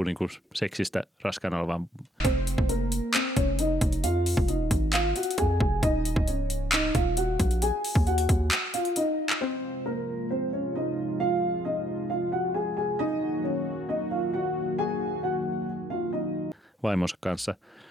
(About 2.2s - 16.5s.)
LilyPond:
<<
  \new Staff \with { instrumentName = "Grand piano" } { \time 4/4 \key f \phrygian \tempo 4 = 134 <c' c''>4 <bes bes'>4 <c' c''>8 <des' des''>8 <ees' ees''>4 | <f' f''>4 <ees' ees''>4 <f' f''>8 <ges' ges''>8 <aes' aes''>8 <aes' aes''>8 | <ees' ees''>4 <des' des''>4 <ees' ees''>8 <f' f''>8 <ges' ges''>4 | <aes' aes''>4 <ges' ges''>4 r8 <f' f''>8 <ees' ees''>4 |
<c' c''>4 <bes bes'>4 <c' c''>8 <des' des''>8 <ees' ees''>4 | <f' f''>4 <ees' ees''>4 <f' f''>8 <ges' ges''>8 <aes' aes''>8 <aes' aes''>8 | <ees' ees''>4 <des' des''>4 <ees' ees''>8 <f' f''>8 <ges' ges''>4 | <aes' aes''>4 <ges' ges''>4 r8 <f' f''>8 <ees' ees''>4 | }
  \new Staff \with { instrumentName = "Analog synth pad" } { \clef bass \time 4/4 \key f \phrygian r1 | r1 | r1 | r1 |
<c f aes f'>1~ | <c f aes f'>1 | <ees ges bes ges'>1~ | <ees ges bes ges'>1 | }
  \new Staff \with { instrumentName = "808-style bass" } { \clef bass \time 4/4 \key f \phrygian f,,8. f,,4 r8. f,,4 f,,8 | f,8. f,,8 ees,,16 aes,,4 r8 f,8 f,,8 | ees,,8. des,,4.~ des,,16 ees,,4 bes,,8~ | bes,,16 r8 ees,8. ees,8 r2 |
r1 | r1 | r1 | r1 | }
  \new DrumStaff \with { instrumentName = "Drums" } \drummode { \time 4/4 <hh bd>8 hh16 bd16 hh8 hh8 <hc hh>8 <hh bd>8 hh8 <hh bd>16 hh16 | hh8 hho16 bd16 hh8 <hh bd>8 \tuplet 3/2 { <hc hh>16 r16 r16 hh16 hh16 hh16 } <hh bd>8 bd8 | <hh bd>8 hh16 bd16 hh8 hh8 <hc hh>8 <hh bd>8 hh8 <hh bd>16 hh16 | hh8 hho16 bd16 hh16 hh16 <hh bd>8 <hc hh>8 hh16 hh16 hh8. hc16 |
r4 r4 r4 r4 | r4 r4 r4 r4 | r4 r4 r4 r4 | r4 r4 r4 r4 | }
>>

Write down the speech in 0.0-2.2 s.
niin kuin seksistä raskaana olevan